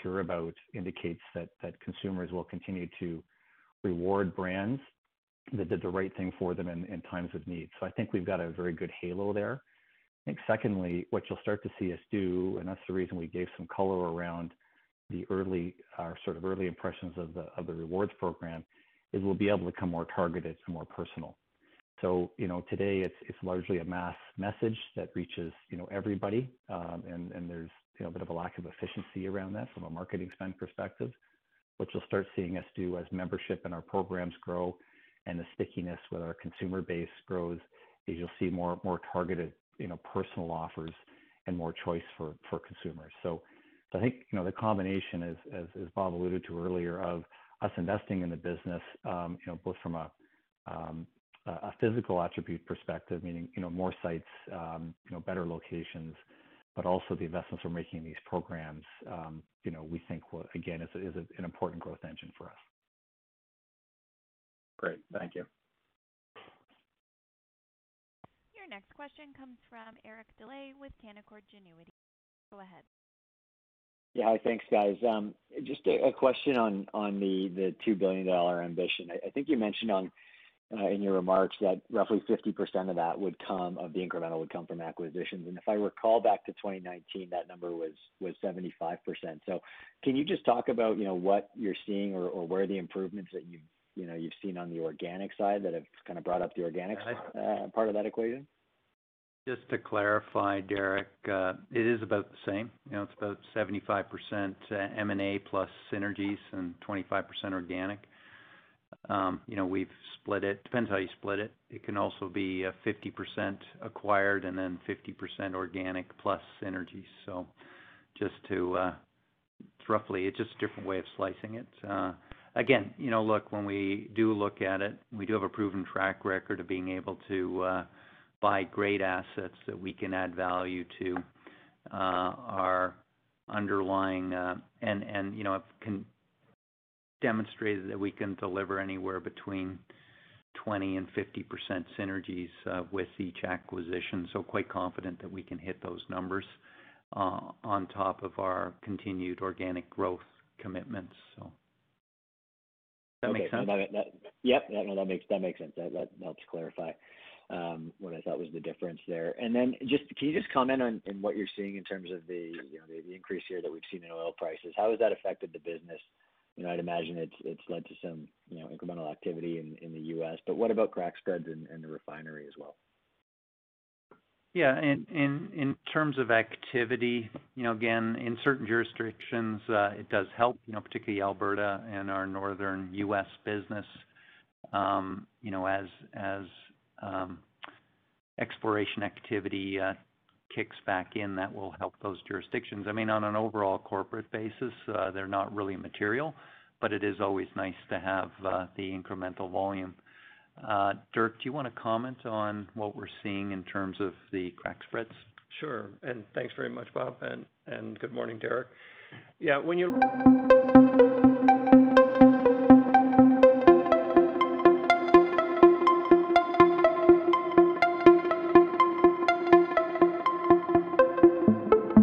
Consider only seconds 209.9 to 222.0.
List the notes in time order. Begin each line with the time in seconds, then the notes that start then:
210.02 G5
210.26 C4
210.50 C5
210.75 C4
210.99 B4
211.24 C4
211.48 G5
211.72 C4
211.97 C5
212.21 C4
212.46 B4
212.70 C4
212.94 G5
213.19 C4
213.43 C5
213.67 F4
213.92 E5
214.17 F4
214.41 C6
214.65 F4
214.90 F5
215.14 F4
215.38 E5
215.63 F4
215.87 C6
216.11 F4
216.36 F5
216.60 F4
216.84 E5
217.09 F4
217.33 C6
217.58 F4
217.82 F5
218.06 F4
218.31 E5
218.55 F4
218.80 C6
219.04 F4
219.28 F5
219.53 F4
219.77 E5
220.02 F4
220.26 C6
220.50 F4
220.75 F4
220.99 C5
221.23 F4
221.48 A3
221.72 A4
221.97 A3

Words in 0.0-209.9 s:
hear about indicates that consumers will continue to reward brands that did the right thing for them in times of need. So I think we've got a very good halo there. I think secondly, what you'll start to see us do, and that's the reason we gave some color around the early our sort of early impressions of the of the rewards program, is we'll be able to become more targeted and more personal. So you know, today it's it's largely a mass message that reaches, you know, everybody. Um, and and there's, you know, a bit of a lack of efficiency around that from a marketing spend perspective. What you'll start seeing us do as membership and our programs grow and the stickiness with our consumer base grows, is you'll see more more targeted, you know, personal offers and more choice for for consumers. I think, you know, the combination as as Bob alluded to earlier, of us investing in the business, um, you know, both from a um, a physical attribute perspective, meaning, you know, more sites, um, you know, better locations, but also the investments we're making in these programs, um, you know, we think will again is is an important growth engine for us. Great. Thank you. Your next question comes from Derek Dley with Canaccord Genuity. Go ahead. Yeah. Hi. Thanks, guys. Just a question on the 2 billion dollar ambition. I think you mentioned on uh in your remarks that roughly 50% of that would come of the incremental would come from acquisitions. And if I recall back to 2019, that number was 75%. So can you just talk about, you know, what you're seeing or where the improvements that you've you know, you've seen on the organic side that have kind of brought up the organic part of that equation? Just to clarify, Derek, uh, it is about the same. You know, it's about 75% uh, M&A plus synergies and 25% organic. Um, you know, we've split it. Depends how you split it. It can also be uh, 50% acquired and then 50% organic plus synergies. So just to, it's roughly, it's just a different way of slicing it. Again, you know, look, when we do look at it, we do have a proven track record of being able to buy great assets that we can add value to uh, our underlying, uh and and you know, can demonstrate that we can deliver anywhere between 20 and 50% synergies uh, with each acquisition. So quite confident that we can hit those numbers uh, on top of our continued organic growth commitments. Does that make sense? Okay. Yep. No, that makes sense. That helps clarify Um, what I thought was the difference there. And then just can you just comment on what you're seeing in terms of the, you know, the increase here that we've seen in oil prices? How has that affected the business? You know, I'd imagine it's it's led to some, you know, incremental activity in in the U.S., but what about crack spreads and the refinery as well? Yeah. In in in terms of activity, you know, again, in certain jurisdictions, uh, it does help, you know, particularly Alberta and our northern U.S. business. Um, you know, as as Um, exploration activity uh, kicks back in, that will help those jurisdictions. I mean, on an overall corporate basis, uh, they're not really material, but it is always nice to have uh, the incremental volume. Dirk, do you wanna comment on what we're seeing in terms of the crack spreads? Sure. And thanks very much, Bob, and good morning, Derek. Yeah, when you're